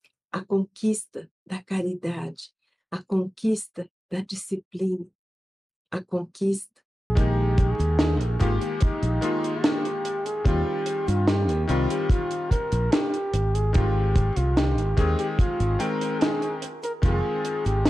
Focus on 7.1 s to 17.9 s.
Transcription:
Already playing: A#1
7.15 D#3 G#3 A#3 D#4 G4, kick, closed hi-hat, cabasa
7.58 kick, closed hi-hat, cabasa
7.71 G#4
7.79 D#2, closed hi-hat, cabasa
7.99 G#4, snare, closed hi-hat, cabasa
8.21 A#1, closed hi-hat
8.39 G#1 D#3 G#3 A#3 F4 G4, kick, closed hi-hat, cabasa
8.61 closed hi-hat, cabasa
8.80 D#4, kick, closed hi-hat, cabasa
9.03 A#1, closed hi-hat
9.21 D#3 G#3 A#3 F4, closed hi-hat, cabasa
9.43 closed hi-hat, cabasa
9.63 G4, snare, closed hi-hat, cabasa
9.85 closed hi-hat
10.05 closed hi-hat, cabasa
10.26 G#4, closed hi-hat, cabasa
10.44 D#2 D#3 G3 C4 F4 G4, kick, closed hi-hat, cabasa
10.86 closed hi-hat, cabasa
11.07 G2 F4, closed hi-hat, cabasa
11.27 G4, snare, closed hi-hat, cabasa
11.49 D#2, closed hi-hat
11.67 C2 D#3 G3 C4 F4, closed hi-hat, cabasa
11.90 G4, closed hi-hat, cabasa
12.10 F4, kick, closed hi-hat, cabasa
12.31 closed hi-hat
12.50 A#4, kick, closed hi-hat, cabasa
12.72 A#1, closed hi-hat, cabasa
12.92 G4, snare, closed hi-hat, cabasa
13.14 closed hi-hat
13.34 G#1, closed hi-hat, cabasa
13.55 G#4, closed hi-hat, cabasa
13.73 D#3 G#3 C4 F4 G4, kick, closed hi-hat, cabasa
14.16 kick, closed hi-hat, cabasa
14.36 C2 F4, closed hi-hat, cabasa
14.56 G4, snare, closed hi-hat, cabasa
14.78 G#1, closed hi-hat
14.97 D#2 D#3 G#3 C4 G#4, kick, closed hi-hat, cabasa
15.19 G4, closed hi-hat, cabasa
15.39 F4, kick, closed hi-hat, cabasa
15.60 G#1, closed hi-hat
15.79 D#3 G#3 C4 A#4 G5, closed hi-hat, cabasa
16.01 closed hi-hat, cabasa
16.21 G#4, snare, closed hi-hat, cabasa
16.42 closed hi-hat
16.62 closed hi-hat, cabasa
16.82 A#4, closed hi-hat, cabasa
17.02 F1 D#3 G#3 C4 F4 G#4, kick, closed hi-hat, cabasa
17.45 closed hi-hat, cabasa
17.65 G#1 G4, closed hi-hat, cabasa
17.85 G#4, snare, closed hi-hat, cabasa

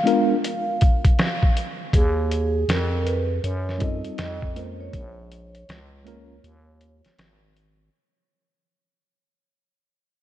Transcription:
Already playing: F5
0.04 G#3 B3 D4 F4 A#4, closed hi-hat
0.44 closed hi-hat
0.81 kick, closed hi-hat
1.05 kick, closed hi-hat
1.19 snare, closed hi-hat
1.43 kick
1.57 closed hi-hat
1.93 D#2 G#4, kick, closed hi-hat
2.31 closed hi-hat
2.69 F2 A#4, snare, closed hi-hat
3.02 A#4 B4
3.07 closed hi-hat
3.44 F#2 C#5, closed hi-hat
3.69 snare
3.78 G3 C4 D#4 F4 A4 D#5, kick, closed hi-hat
4.05 F2, closed hi-hat
4.18 F2 D#5, snare, closed hi-hat
4.42 kick
4.53 G#3 A#3 C#4 F4 A#4 C5, closed hi-hat
4.80 C#5
4.93 A#1, kick, closed hi-hat
5.32 closed hi-hat
5.55 closed hi-hat
5.69 C#2, snare, closed hi-hat
6.04 G#3 A#3 C#4 F4 A#4, closed hi-hat
6.44 D#2, closed hi-hat
6.81 closed hi-hat
7.05 G#1, snare, closed hi-hat
7.19 G#1, snare, closed hi-hat
7.57 closed hi-hat

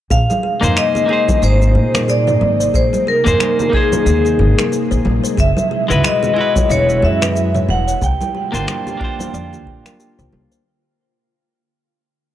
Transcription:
0.10 A#1 C3 G#3 D#4 G#4 F5, kick, cabasa
0.30 G#4, high conga, cabasa
0.43 G#4
0.61 F2 A#3 D#4 G#4 A#4 C5, mid tom, cabasa
0.76 G#4 D#5, finger snap, high conga, cabasa
0.95 G#4, low conga, cabasa
1.06 A#3 D#4 G#4
1.11 G#4 C5
1.28 C5, kick, high conga, low conga, cabasa
1.42 G#1 C5 D#5, cabasa
1.61 G#4, cabasa
1.75 A#2 G#4
1.94 A#4, finger snap, high conga, low conga, cabasa
2.08 G#4 D5, cabasa
2.27 C5, mid tom, cabasa
2.41 G#1 G#4, high conga
2.60 C5, cabasa
2.74 A#1 G#4 C5, kick, cabasa
2.93 G#4, high conga, cabasa
3.07 G#4 A#4
3.24 F2 A#3 D#4 G#4 A#4 C5, mid tom, cabasa
3.40 G#4, finger snap, high conga, cabasa
3.59 G#4, low conga, cabasa
3.70 A#3 D#4 G#4, kick
3.74 G#4 C5
3.92 C5, high conga, low conga, cabasa
4.06 D#2 D#5, cabasa
4.25 G#4, cabasa
4.39 G#1 G#4
4.58 A#4, finger snap, high conga, cabasa
4.72 G#4, cabasa
4.91 A#1 C5, cabasa
5.05 A#1 G#4, high conga
5.24 C5, cabasa
5.38 F#1 B2 E4 G#4 E5, kick, cabasa
5.57 G#4, high conga, cabasa
5.71 G#4
5.88 C#2 G#3 E4 F#4 B4, mid tom, cabasa
6.04 G#4 D#5, finger snap, high conga, cabasa
6.23 G#4, low conga, cabasa
6.34 G#3 E4 G#4
6.38 F#4 B4
6.56 C#5, kick, high conga, low conga, cabasa
6.70 E1 C#5 E5, cabasa
6.89 G#4, cabasa
7.02 F#2 G#4 E5
7.22 B4, finger snap, high conga, low conga, cabasa
7.36 G#4, cabasa
7.55 C#5, mid tom, cabasa
7.69 E1 G#4 F#5, high conga
7.88 C#5, cabasa
8.02 C2 D3 A#3 F4 G4 G5, kick, cabasa
8.21 G4, high conga, cabasa
8.35 G4
8.52 G1 A#3 D4 F4 A#4 C5, mid tom, cabasa
8.68 G4, finger snap, high conga, cabasa
8.87 G4, low conga, cabasa
8.97 A#3 D4 G4, kick
9.02 F4 C5
9.19 C5, high conga, low conga, cabasa
9.34 F2 D5, cabasa
9.53 G4, cabasa
9.67 A#1 G4, kick
9.86 A#4, finger snap, high conga, cabasa
10.00 G4, cabasa
10.19 C2 C5, cabasa
10.33 C2 G4, high conga
10.52 C5, cabasa

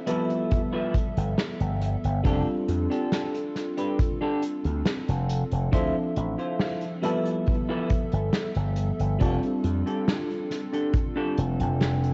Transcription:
0.06 F3 G3 B3 E4 F4 A4 B4 E5, closed hi-hat
0.30 closed hi-hat
0.51 kick, closed hi-hat
0.73 E4 F4 A4 B4
0.94 kick, closed hi-hat
1.16 G1, muted clean electric guitar stroke, closed hi-hat
1.38 muted clean electric guitar stroke, snare, closed hi-hat
1.60 G1, muted clean electric guitar stroke, closed hi-hat
1.81 muted clean electric guitar stroke, closed hi-hat
2.04 G1, closed hi-hat
2.24 F1 G3 C4 D4 F4 G4 A4, kick, closed hi-hat
2.68 F2, muted clean electric guitar stroke, closed hi-hat
2.90 D4 G4 A4, closed hi-hat
3.12 snare, closed hi-hat
3.34 closed hi-hat
3.55 snare, closed hi-hat
3.77 D4 G4 B4, closed hi-hat
3.99 kick, closed hi-hat
4.21 D4 G4 A4
4.42 closed hi-hat
4.64 D2, muted clean electric guitar stroke, closed hi-hat
4.85 muted clean electric guitar stroke, snare, closed hi-hat
5.08 F1, muted clean electric guitar stroke, closed hi-hat
5.29 muted clean electric guitar stroke, closed hi-hat
5.51 F1, closed hi-hat
5.72 D2 F3 C4 D4 E4 F4 A4 C5 E5, kick, closed hi-hat
6.16 A1, muted clean electric guitar stroke, closed hi-hat
6.38 E4 F4 C5, closed hi-hat
6.59 snare, closed hi-hat
6.81 closed hi-hat
7.02 F3 G3 B3 E4 F4 A4 B4 E5, closed hi-hat
7.25 closed hi-hat
7.46 kick, closed hi-hat
7.69 E4 F4 A4 B4
7.90 kick, closed hi-hat
8.12 G1, muted clean electric guitar stroke, closed hi-hat
8.33 muted clean electric guitar stroke, snare, closed hi-hat
8.55 G1, muted clean electric guitar stroke, closed hi-hat
8.76 muted clean electric guitar stroke, closed hi-hat
9.00 G1, closed hi-hat
9.19 F1 G3 C4 D4 F4 G4 A4, kick, closed hi-hat
9.43 closed hi-hat
9.64 F2, muted clean electric guitar stroke, closed hi-hat
9.86 D4 G4 A4, closed hi-hat
10.08 snare, closed hi-hat
10.30 closed hi-hat
10.51 snare, closed hi-hat
10.73 D4 G4 A4, closed hi-hat
10.94 kick, closed hi-hat
11.16 D4 G4 A4
11.38 F1, closed hi-hat
11.60 F1, muted clean electric guitar stroke, closed hi-hat
11.81 muted clean electric guitar stroke, snare, closed hi-hat
12.03 muted clean electric guitar stroke, closed hi-hat

